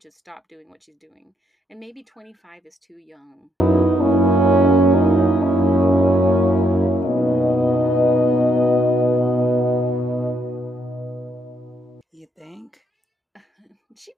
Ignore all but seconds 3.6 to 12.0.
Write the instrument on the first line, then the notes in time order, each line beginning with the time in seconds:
french horn
Already playing: F#2 B3 D#4 E4
4.01 F#2 A#3 C#4 E4
4.70 A#3 E4
4.95 D#4
5.43 F#2 C#4
6.23 A#3 E4
7.04 B2 B3 D#4 D#5